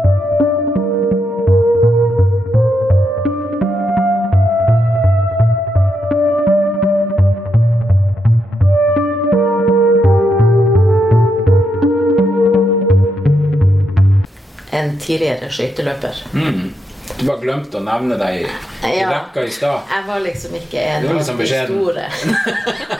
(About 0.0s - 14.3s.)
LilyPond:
<<
  \new Staff \with { instrumentName = "Soft synth lead" } { \time 4/4 \key g \dorian \tempo 4 = 84 d''4 bes'2~ bes'8 c''8 | d''4 f''4 e''2 | d''2. r4 | d''4 bes'4 g'4 a'4 |
bes'2. r4 | }
  \new Staff \with { instrumentName = "Analog synth bass" } { \clef bass \time 4/4 \key g \dorian g,8 d'8 g8 g8 g,8 bes,8 g,8 bes,8 | g,8 d'8 g8 g8 g,8 bes,8 g,8 bes,8 | g,8 d'8 g8 g8 g,8 bes,8 g,8 bes,8 | g,8 d'8 g8 g8 g,8 bes,8 g,8 bes,8 |
g,8 d'8 g8 g8 g,8 d8 g,8 g,8 | }
>>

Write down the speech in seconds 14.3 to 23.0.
en tidligere skøyteløper. Mm. Du bare glemte å nevne deg i, i Ja. rekka i stad. Jeg var liksom ikke en av liksom de store.